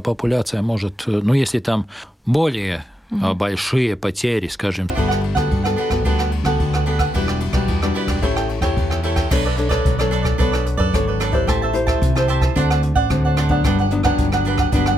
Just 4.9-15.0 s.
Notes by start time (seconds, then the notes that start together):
4.95 G1 G3 B3 D4 F#4 G4 A4 B4 F#5, kick, ride
5.08 G4 B4 F#5, cross-stick
5.21 muted cavaquinho stroke, ride
5.35 D2 B3 F#4 G4 A4 B4 F#5, kick, cross-stick, ride
5.51 G2 D3, kick, ride
5.64 B3 F#4 G4 A4 B4 F#5, cross-stick
5.76 D4 G4 B4 F#5, ride
5.89 G1 B3 F#4 G4 A4 B4 F#5, kick, cross-stick, ride
6.05 D2 G3 B3 D4 F#4 G4 A4 B4 F#5, kick, ride
6.19 G4 B4 F#5, cross-stick
6.32 muted cavaquinho stroke, ride
6.43 D2 B3 F#4 G4 A4 B4 F#5, kick, cross-stick, ride
6.60 D2 D3, kick, ride
6.74 G4 B4 F#5, cross-stick
6.86 B3 D4 F#4 G4 A4 B4 F#5, ride
6.99 G4 B4 F#5, kick, cross-stick, ride
7.14 E1 E3 G3 D4 E4 F#4 G4 B4 D5, kick, ride
7.28 G4 B4 D5, cross-stick
7.40 muted cavaquinho stroke, ride
7.52 B1 G3 D4 F#4 G4 B4 D5, kick, cross-stick, ride
7.68 E2 B2, kick, ride
7.82 G3 D4 F#4 G4 B4 D5, cross-stick
7.94 E4 G4 B4 D5, ride
8.07 E1 B4 D5, kick, cross-stick, ride
8.11 G4
8.22 A1 A3 E4 G4 A4 C#5 G5, kick, ride
8.36 A4 C#5 G5, cross-stick
8.49 muted cavaquinho stroke, ride
8.61 E2 E4 G4 A4 C#5 G5, kick, cross-stick, ride
8.77 E2 E3, kick, ride
8.90 A4 C#5 G5, cross-stick
9.03 E4 G4 A4 C#5 G5, ride
9.16 A4 C#5 G5, kick, cross-stick, ride
9.30 B1 B3 D4 A4 B4 C#5 D5, kick, cross-stick, crash
9.45 A4 B4 D5, closed hi-hat
9.57 D4 A4 C#5, muted cavaquinho stroke, closed hi-hat
9.69 D4 A4 B4 C#5 D5, kick, cross-stick
9.85 B1 F#3, kick, closed hi-hat
9.98 D4 A4 B4 C#5 D5, cross-stick
10.11 D4 A4 B4 D5, closed hi-hat
10.23 A4 B4 D5, kick, cross-stick, closed hi-hat
10.38 B1 B3 D4 A4 B4 C#5 D5, kick, closed hi-hat
10.52 A4 B4 D5, cross-stick
10.66 muted cavaquinho stroke, closed hi-hat
10.77 F#2 A4 B4 D5, kick, closed hi-hat
10.93 G#1 F#3 D4 A4 C#5, kick, cross-stick, closed hi-hat
11.07 A4 B4 D5
11.20 D4 A4 B4 D5, cross-stick, closed hi-hat
11.32 E4 G4 A4 B4 C5 D5, kick, closed hi-hat
11.47 A1 A3 G4 C5 E5 A5, kick, cross-stick, closed hi-hat
11.62 C5 E5 A5, closed hi-hat
11.73 E4 G4 C5, muted cavaquinho stroke, closed hi-hat
11.87 C5 E5 A5, kick, cross-stick, closed hi-hat
12.01 C2 E3, kick, closed hi-hat
12.15 E4 G4 C5 E5 A5, cross-stick, closed hi-hat
12.28 G4 C5 E5 A5, closed hi-hat
12.41 C5 E5 A5, kick, cross-stick, closed hi-hat
12.55 D2 D3 A3 C4 D4 F#4 C5 D5 F#5, kick, closed hi-hat
12.70 C5 D5 F#5, cross-stick, closed hi-hat
12.83 muted cavaquinho stroke, closed hi-hat
12.94 A1 C5 D5 F#5, kick, closed hi-hat
13.10 D2 A2 A3 C4 F#4, kick, cross-stick, closed hi-hat
13.25 C5 D5 F#5
13.37 D4 C5 D5 F#5, cross-stick, closed hi-hat
13.49 F#3 B3 D4 C5 D5 F#5, kick, closed hi-hat
13.64 G1 G2 D4 G4 B4 F#5, kick, cross-stick, closed hi-hat
13.78 G4 B4 F#5, closed hi-hat
13.91 F#3 B3 D4, muted cavaquinho stroke, closed hi-hat
14.03 F#3 B3 D4 G4 B4 F#5, kick, cross-stick
14.18 G1 D3, kick, closed hi-hat
14.32 F#3 B3 D4 G4 B4 F#5, cross-stick
14.44 D4 G4 B4 F#5, closed hi-hat
14.57 G4 B4 F#5, kick, cross-stick, closed hi-hat
14.72 G1 G2 F#3 B3 D4 G4 B4 F#5, kick, closed hi-hat
14.86 G4 B4 F#5, cross-stick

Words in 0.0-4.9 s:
популяция может, ну, если там более угу. большие потери, скажем,